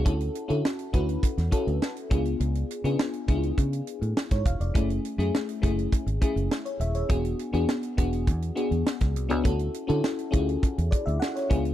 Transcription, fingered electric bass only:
X:1
M:4/4
L:1/16
Q:1/4=102
K:Dlyd
V:1 name="Fingered electric bass" clef=bass
D,,2 z D, z2 D,,2 z E,, z D,, z2 C,,2 | C,,2 z C, z2 C,,2 C,2 z A,, z G,, E,,, ^E,,, | F,,,2 z F,, z2 F,,,2 z G,,, z F,,, z2 ^D,,,2 | E,,,2 z E,, z2 E,,,2 E,,2 z E,, z C,, ^B,,, C,, |
D,,2 z D, z2 D,,2 z E,, z D,, z2 C,,2 |]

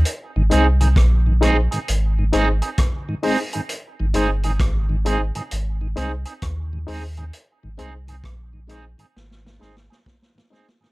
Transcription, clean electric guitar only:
X:1
M:4/4
L:1/16
Q:"Swing 16ths" 1/4=66
K:Ab
V:1 name="Clean electric guitar"
z2 [CEA] [CEA] z2 [CEA] [CEA] z2 [CEA] [CEA] z2 [CEA] [CEA] | z2 [CEA] [CEA] z2 [CEA] [CEA] z2 [CEA] [CEA] z2 [CEA] [CEA] | z2 [CEA] [CEA] z2 [CEA] [CEA] z2 [CEA] [CEA] z2 [CEA] [CEA] |]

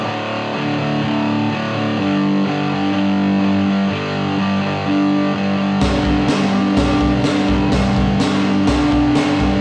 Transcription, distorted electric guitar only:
X:1
M:4/4
L:1/8
Q:1/4=125
K:G
V:1 name="Distorted electric guitar" clef=bass
[D,,A,,D,]2 [D,,A,,D,] [A,,D,] [D,,A,,D,]2 [D,,A,,D,] [A,,D,] | [G,,D,G,]2 [G,,D,G,] [D,G,] [G,,D,G,]2 [G,,D,G,] [D,G,] | [G,,D,G,]2 [G,,D,G,] [D,G,] [G,,D,G,]2 [G,,D,G,] [D,G,] | [G,,D,G,]2 [G,,D,G,] [D,G,] [G,,D,G,]2 [G,,D,G,] [D,G,] |
[G,,D,G,]2 [G,,D,G,] [D,G,] [G,,D,G,]2 [G,,D,G,] [D,G,] |]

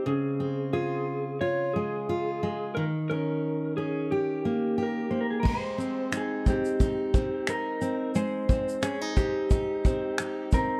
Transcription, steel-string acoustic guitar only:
X:1
M:4/4
L:1/16
Q:"Swing 16ths" 1/4=89
K:Ab
V:1 name="Steel-string acoustic guitar"
D,2 C2 F4 F2 A,2 F2 A,2 | E,2 D4 D2 G2 B,2 G2 B,2 | A,2 C2 E2 C2 E2 C2 E2 C2 | A,2 C2 D E C2 E2 C2 E2 C2 |]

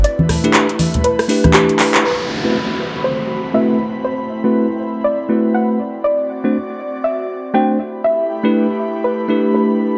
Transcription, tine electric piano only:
X:1
M:4/4
L:1/16
Q:"Swing 16ths" 1/4=120
K:Ador
V:1 name="Tine electric piano"
z3 [A,DEGB]2 z4 z [A,DEGB]6 | z3 [A,CEFB] z8 [A,CEFB]2 z2 | z3 [A,CEFB]2 z4 z [A,CEFB]4 z2 | z3 [A,CDFc] z8 [A,CDFc]2 z2 |
z3 [A,DEGB]2 z4 z [A,DEGB]6 |]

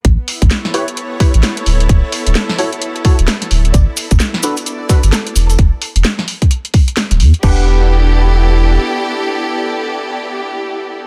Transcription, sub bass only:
X:1
M:4/4
L:1/16
Q:"Swing 16ths" 1/4=130
K:Edor
V:1 name="Sub bass" clef=bass
A,,, z2 A,,, z6 z A,,, z2 D,,,2 | D,,, z2 D,,, z6 z D,,, z2 D,,,2 | G,,, z2 G,,, z6 z G,,, z2 E,,,2 | E,,, z2 E,,, z8 z D,,, E,, z |
E,,,12 z4 | z16 |]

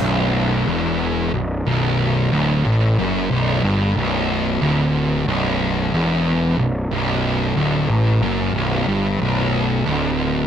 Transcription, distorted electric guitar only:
X:1
M:4/4
L:1/8
Q:1/4=92
K:Bm
V:1 name="Distorted electric guitar" clef=bass
B,,,2 E,,2 B,,, B,,,2 D,, | A,, F,, B,,, G,, B,,,2 D,,2 | B,,,2 E,,2 B,,, B,,,2 D,, | A,, F,, B,,, G,, B,,,2 D,,2 |]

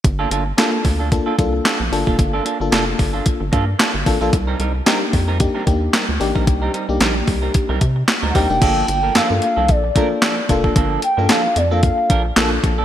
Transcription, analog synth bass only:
X:1
M:4/4
L:1/16
Q:"Swing 16ths" 1/4=112
K:Gm
V:1 name="Analog synth bass" clef=bass
G,,,2 G,,,2 z2 D,,3 z C,,2 z B,,, G,,, F,,, | G,,,2 z G,,, F,,,2 G,,,2 z G,,, G,,2 z G,,, A,,, B,,, | C,,2 C,,2 z2 F,,3 z E,,2 z D,, A,,, B,,, | C,,2 z C,, B,,,2 C,,2 z C,, C,2 z D,, E,, F,,, |
G,,,2 G,,,2 G,, G,, z C,, B,,,2 z4 F,,,2 | G,,,2 z G,, z2 F,,3 z B,,,2 B,,,2 B,,,2 |]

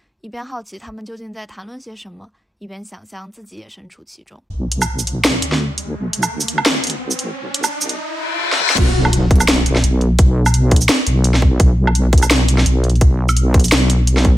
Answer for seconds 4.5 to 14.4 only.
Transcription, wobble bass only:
X:1
M:4/4
L:1/8
Q:"Swing 16ths" 1/4=170
K:Bphr
V:1 name="Wobble bass" clef=bass
B,,,2 B,,,3 D,,3 | B,,,2 D,,6 | B,,,2 C,,2 z4 | B,,,6 B,,,2- |
B,,,4 z B,,,3 | B,,,6 B,,,2- | B,,,4 B,,,4 |]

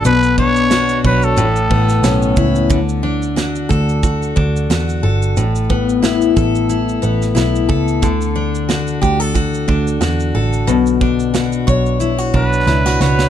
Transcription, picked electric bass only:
X:1
M:4/4
L:1/8
Q:"Swing 16ths" 1/4=90
K:D
V:1 name="Picked electric bass" clef=bass
B,,,3 B,,, A,,, A,,, B,,, C,, | D,,3 D,,2 D,, E,, G,,, | A,,,3 A,,,2 A,,, B,,, C,, | D,,3 D,,2 D,, E,, A,,, |
B,,,3 B,,,2 B,,, C,, C,, |]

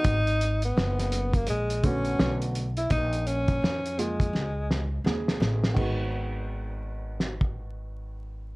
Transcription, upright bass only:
X:1
M:4/4
L:1/8
Q:"Swing 16ths" 1/4=84
K:G#m
V:1 name="Upright bass" clef=bass
G,,,2 F,,,2 A,,,2 B,,,2 | A,,,2 ^E,,2 C,,2 D,, =A,,, | G,,,8 |]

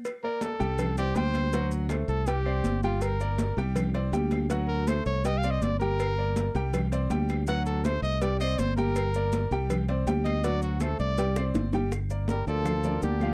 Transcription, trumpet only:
X:1
M:4/4
L:1/8
Q:1/4=162
K:Gm
V:1 name="Trumpet"
z B A3 G c2- | c z2 A G3 F | B3 z4 z | z B c ^c (3e f e d B- |
B4 z4 | ^f A c e d e c B- | B4 z3 e | d ^F A d3 z2 |
z2 B A3 G2 |]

